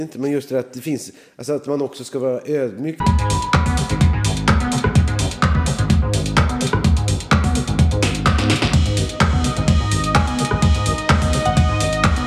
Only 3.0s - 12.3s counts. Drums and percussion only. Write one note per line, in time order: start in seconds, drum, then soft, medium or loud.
3.06 kick loud
3.06 closed hi-hat medium
3.19 closed hi-hat soft
3.30 open hi-hat loud
3.42 closed hi-hat medium
3.54 kick loud
3.54 clap loud
3.66 kick medium
3.66 open hi-hat medium
3.77 open hi-hat loud
3.89 closed hi-hat medium
4.01 kick loud
4.01 closed hi-hat medium
4.25 open hi-hat loud
4.37 closed hi-hat medium
4.48 kick loud
4.48 clap loud
4.48 closed hi-hat medium
4.60 closed hi-hat medium
4.72 open hi-hat loud
4.78 closed hi-hat medium
4.84 cross-stick medium
4.95 kick loud
4.95 closed hi-hat medium
5.08 closed hi-hat soft
5.19 open hi-hat loud
5.31 closed hi-hat medium
5.43 kick loud
5.43 clap loud
5.55 kick medium
5.66 open hi-hat loud
5.79 closed hi-hat medium
5.90 kick loud
5.90 closed hi-hat medium
6.13 open hi-hat loud
6.26 closed hi-hat medium
6.37 kick loud
6.37 clap loud
6.37 closed hi-hat medium
6.49 closed hi-hat medium
6.61 open hi-hat loud
6.67 closed hi-hat medium
6.73 cross-stick medium
6.84 kick loud
6.84 closed hi-hat medium
6.97 closed hi-hat soft
7.08 open hi-hat loud
7.20 closed hi-hat medium
7.32 kick loud
7.32 clap loud
7.44 kick medium
7.44 open hi-hat medium
7.55 open hi-hat loud
7.68 closed hi-hat medium
7.79 kick loud
7.79 closed hi-hat medium
7.91 closed hi-hat soft
8.03 snare medium
8.03 open hi-hat loud
8.15 closed hi-hat medium
8.26 kick loud
8.26 snare medium
8.26 clap loud
8.26 closed hi-hat medium
8.38 snare medium
8.38 closed hi-hat medium
8.50 snare medium
8.50 open hi-hat loud
8.56 closed hi-hat medium
8.62 snare medium
8.73 kick loud
8.73 closed hi-hat medium
8.73 ride medium
8.86 closed hi-hat soft
8.97 open hi-hat loud
9.09 closed hi-hat medium
9.21 kick loud
9.21 clap loud
9.21 ride medium
9.33 kick medium
9.44 open hi-hat loud
9.57 closed hi-hat medium
9.68 kick loud
9.68 closed hi-hat medium
9.68 ride medium
9.91 open hi-hat loud
10.04 closed hi-hat medium
10.15 kick loud
10.15 clap loud
10.15 closed hi-hat medium
10.15 ride medium
10.27 closed hi-hat medium
10.39 open hi-hat loud
10.45 closed hi-hat medium
10.51 cross-stick medium
10.62 kick loud
10.62 closed hi-hat medium
10.62 ride medium
10.75 closed hi-hat soft
10.86 open hi-hat loud
10.98 closed hi-hat medium
11.10 kick loud
11.10 clap loud
11.10 ride medium
11.22 kick medium
11.22 open hi-hat medium
11.33 open hi-hat loud
11.45 closed hi-hat medium
11.57 kick loud
11.57 closed hi-hat medium
11.57 ride medium
11.80 open hi-hat loud
11.93 closed hi-hat medium
12.04 kick loud
12.04 clap loud
12.04 closed hi-hat medium
12.04 ride medium
12.16 closed hi-hat medium